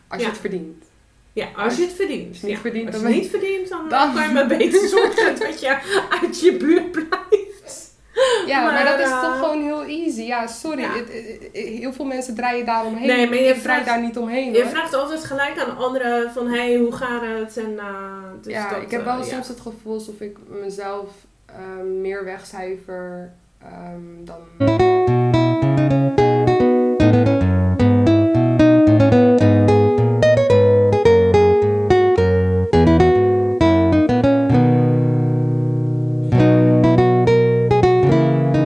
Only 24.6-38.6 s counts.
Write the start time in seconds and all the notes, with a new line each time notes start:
Already playing: A2
24.68 E4
24.80 F#4
25.08 B2
25.34 E4
25.62 C#3
25.77 D#4
25.90 C#4
26.18 B2 D#4 G#4
26.47 F#4
26.60 B3
27.00 A2 B3 D#4
27.13 B3
27.26 C#4
27.41 F#2
27.79 G#2 B3
28.07 E4
28.35 B2
28.59 D#4
28.87 A2
29.00 C#4
29.12 B3
29.41 G#2 B3 D#4
29.68 G#4
29.98 A#2
30.23 D#5
30.37 C#5
30.50 G#2 B4
30.92 G#4
31.05 F#2 A#3 A#4
31.34 G#4
31.62 G#2
31.90 F#4
32.17 F#2 A#4
32.73 E2 B3 G#4
32.87 E4
33.00 F#4
33.15 G#2
33.61 F#2 A#3 E4
33.92 D#4
34.09 A#2 B3
34.24 C#4
34.49 B2 D#3
34.54 B3
36.32 B2 F#3
36.38 B3 D#4
36.84 E4
36.98 F#4
37.27 A#4
37.71 G#4
37.83 F#4
38.03 C#3 E3
38.09 A#3 E4
38.54 D#4